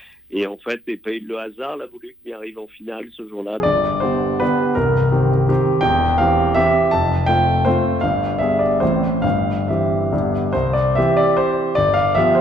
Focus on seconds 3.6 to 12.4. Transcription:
3.63 G1 G2 D5
4.00 D3 B3 G4 C5
4.40 D3 B3 G4 B4
4.75 C1 C2 A#4
5.11 D#3 C4 G4
5.49 D#3 C4 G4
5.81 E1 E2 G5
6.18 E3 C4 G4 F5
6.54 E3 C4 G4 E5
6.91 F1 F2 A5
7.26 A3 C4 F4 G5
7.65 A3 C4 F4 C5
8.01 G1 G2 F5
8.39 G3 B3 G#4 E5
8.59 D5
8.80 A1 A2 E3 C4 E4 C5
9.22 G1 G2 F5
9.68 E3 C4 G4 E5
10.12 G1 G2 D3 B3 G4
10.53 C2 C5
10.73 D5
10.95 E3 C4 G4 E5
11.17 D5
11.37 C5
11.75 G1 D5
11.94 F5
12.15 F3 B3 G4 E5
12.35 C5

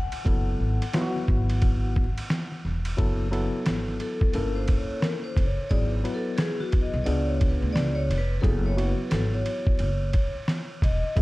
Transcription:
Already playing: F#5
0.12 ride
0.24 F#1 F#3 B3 E4 A4, kick, ride
0.60 G#1
0.82 ride
0.93 F#3 B3 E4 F4, snare, hi-hat pedal, ride
1.01 F#4
1.16 snare
1.28 G#1, kick
1.50 ride
1.62 kick, ride
1.96 kick
2.18 ride
2.30 snare, hi-hat pedal, ride
2.52 snare
2.65 E1, snare
2.85 ride
2.97 F#1 F#3 B3 E4 A4, kick, ride
3.31 F#3 B3 E4 A4, ride
3.66 G#1, snare, hi-hat pedal, ride
3.88 snare
4.00 A4, ride
4.21 kick
4.33 G1 A#3 C#4 E4 A4 A#4, ride
4.55 C5
4.68 kick, ride
4.77 C#5
5.01 A#4, snare, hi-hat pedal, ride
5.24 C5
5.37 F#1, kick, snare, ride
5.45 C#5
5.69 G#1 F#3 B3 E4 G#4 D5, kick, ride
5.89 B4
6.04 F#3 B3 E4 B4, ride
6.14 A4
6.37 G#4, snare, hi-hat pedal, ride
6.60 F#4, snare
6.72 kick, ride
6.82 D#5
6.94 B1
7.04 C#2 B3 D4 F4 G#4 D5, ride
7.26 C#5
7.41 kick, ride
7.49 B4
7.62 D2
7.72 C#2 D5, snare
7.77 hi-hat pedal, ride
7.95 C#5
8.09 F1, snare, ride
8.18 B4
8.41 F#1 F#3 B3 E4 G#4 A4, kick, ride
8.66 C#5
8.76 F#3 B3 E4 F#4, ride
8.88 B4
9.10 G#1 A4, snare, hi-hat pedal, ride
9.33 C#5, snare
9.46 ride
9.67 kick
9.79 F#1, ride
10.13 kick, ride
10.48 snare, hi-hat pedal, ride
10.82 E1 D#5, kick, snare, ride
11.16 F#1 F#3 B3 E4 G#4 E5, kick, ride

